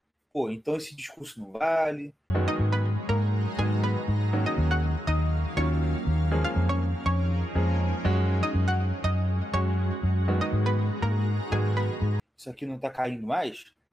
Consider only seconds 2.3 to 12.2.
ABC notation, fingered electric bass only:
X:1
M:4/4
L:1/8
Q:1/4=121
K:Abdor
V:1 name="Fingered electric bass" clef=bass
G,, A,,2 A,,2 A,,2 A,,- | A,, E,,2 E,,2 E,,2 E,,- | E,, F,,2 F,,2 F,,2 G,,- | G,, G,,2 G,,2 G,,2 G,,- |
G,, A,,2 A,,2 A,,2 A,, |]